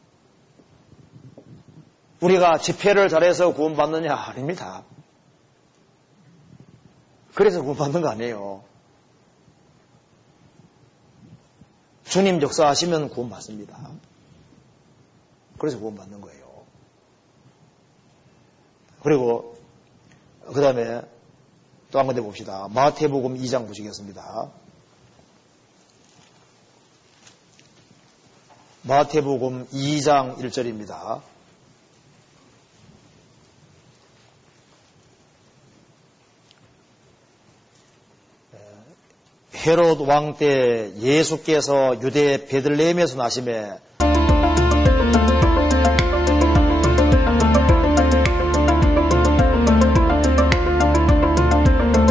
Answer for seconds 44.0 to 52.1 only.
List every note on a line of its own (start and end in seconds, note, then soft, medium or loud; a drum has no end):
44.00 44.26 D2 medium
44.00 44.28 D3 medium
44.00 44.29 C4 medium
44.00 44.12 D4 medium
44.00 52.11 F4 medium
44.00 52.11 A4 medium
44.00 44.06 F5 loud
44.00 closed hi-hat medium
44.15 44.26 E4 medium
44.15 closed hi-hat soft
44.29 52.11 D2 medium
44.29 52.11 D3 medium
44.29 44.40 D4 loud
44.29 44.37 C5 medium
44.29 kick loud
44.29 closed hi-hat soft
44.43 44.54 E4 medium
44.43 44.48 F5 loud
44.52 52.11 C4 medium
44.57 44.68 F4 medium
44.57 closed hi-hat medium
44.57 mid tom medium
44.71 44.82 D4 medium
44.71 44.79 D5 medium
44.71 closed hi-hat soft
44.85 44.97 C4 medium
44.85 44.89 C5 medium
44.85 kick loud
44.85 closed hi-hat soft
45.00 45.11 A#3 medium
45.00 45.08 C5 medium
45.13 45.25 A3 medium
45.13 45.19 F5 medium
45.13 closed hi-hat medium
45.28 45.39 C4 medium
45.28 closed hi-hat soft
45.42 45.54 E4 medium
45.42 45.50 D5 loud
45.42 kick loud
45.42 closed hi-hat soft
45.56 45.68 D4 medium
45.56 45.60 C5 loud
45.70 45.82 C4 medium
45.70 45.78 C5 medium
45.70 closed hi-hat medium
45.85 45.96 C4 medium
45.85 45.90 F5 loud
45.85 closed hi-hat soft
45.99 46.10 F4 medium
45.99 finger snap medium
45.99 kick loud
45.99 closed hi-hat soft
46.13 46.24 F4 medium
46.13 46.21 D5 loud
46.27 46.39 D4 medium
46.27 46.30 C5 loud
46.27 closed hi-hat medium
46.41 46.53 E4 medium
46.41 46.49 C5 medium
46.41 closed hi-hat soft
46.55 46.67 D4 loud
46.55 46.61 F5 medium
46.55 kick loud
46.55 closed hi-hat soft
46.70 46.81 E4 medium
46.83 46.95 F4 medium
46.83 46.92 D5 medium
46.83 closed hi-hat medium
46.83 mid tom medium
46.98 47.09 D4 medium
46.98 47.01 C5 loud
46.98 closed hi-hat soft
47.12 47.24 C4 medium
47.12 47.20 C5 medium
47.12 kick loud
47.12 closed hi-hat soft
47.26 47.38 A#3 medium
47.26 47.32 F5 loud
47.40 47.52 A3 medium
47.40 closed hi-hat medium
47.54 47.66 C4 medium
47.54 47.63 D5 loud
47.54 closed hi-hat soft
47.69 47.80 E4 medium
47.69 47.72 C5 medium
47.69 kick loud
47.69 closed hi-hat soft
47.83 47.95 D4 medium
47.83 47.91 C5 medium
47.97 48.09 C4 medium
47.97 48.02 F5 loud
47.97 closed hi-hat medium
48.12 48.23 C4 medium
48.12 closed hi-hat soft
48.25 48.37 F4 medium
48.25 48.33 D5 loud
48.25 finger snap medium
48.25 kick loud
48.25 closed hi-hat soft
48.40 48.51 F4 medium
48.40 48.43 C5 loud
48.54 48.65 D4 medium
48.54 48.62 C5 medium
48.54 closed hi-hat medium
48.68 48.80 E4 medium
48.68 48.73 F5 loud
48.68 closed hi-hat soft
48.82 48.94 D4 loud
48.82 kick loud
48.82 closed hi-hat soft
48.96 49.08 E4 medium
48.96 49.04 D5 loud
49.11 49.22 F4 medium
49.11 49.14 C5 loud
49.11 closed hi-hat medium
49.11 mid tom medium
49.25 49.36 D4 medium
49.25 49.32 C5 medium
49.25 closed hi-hat soft
49.39 49.50 C4 medium
49.39 49.44 F5 loud
49.39 kick loud
49.39 closed hi-hat soft
49.53 49.64 A#3 medium
49.67 49.78 A3 medium
49.67 49.75 D5 loud
49.67 closed hi-hat medium
49.81 49.92 C4 medium
49.81 49.84 C5 loud
49.81 closed hi-hat soft
49.95 50.07 E4 medium
49.95 50.03 C5 medium
49.95 kick loud
49.95 closed hi-hat soft
50.09 50.21 D4 medium
50.09 50.15 F5 loud
50.24 50.35 C4 medium
50.24 closed hi-hat medium
50.38 50.49 C4 medium
50.38 50.46 D5 loud
50.38 closed hi-hat soft
50.52 50.63 F4 medium
50.52 50.55 C5 loud
50.52 finger snap medium
50.52 kick loud
50.52 closed hi-hat soft
50.66 50.77 F4 medium
50.66 50.74 C5 medium
50.80 50.91 D4 medium
50.80 50.85 F5 loud
50.80 closed hi-hat medium
50.94 51.06 E4 medium
50.94 closed hi-hat soft
51.08 51.20 D4 loud
51.08 51.16 D5 medium
51.08 kick loud
51.08 closed hi-hat soft
51.22 51.34 E4 medium
51.22 51.26 C5 loud
51.37 51.48 F4 medium
51.37 51.45 C5 medium
51.37 closed hi-hat medium
51.37 mid tom medium
51.51 51.62 D4 medium
51.51 51.56 F5 medium
51.51 closed hi-hat soft
51.65 51.77 C4 medium
51.65 kick loud
51.65 closed hi-hat soft
51.79 51.91 A#3 medium
51.79 51.87 D5 medium
51.94 52.05 A3 medium
51.94 51.97 C5 loud
51.94 closed hi-hat medium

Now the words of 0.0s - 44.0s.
우리가 집회를 잘해서 구원받느냐? 아닙니다. 그래서 구원받는 거 아니에요. 주님 역사하시면 구원받습니다. 그래서 구원받는 거예요. 그리고 그 다음에 또 한 군데 봅시다. 마태복음 2장 보시겠습니다. 마태복음 2장 1절입니다. 헤롯 왕 때 예수께서 유대 베들레헴에서 나심에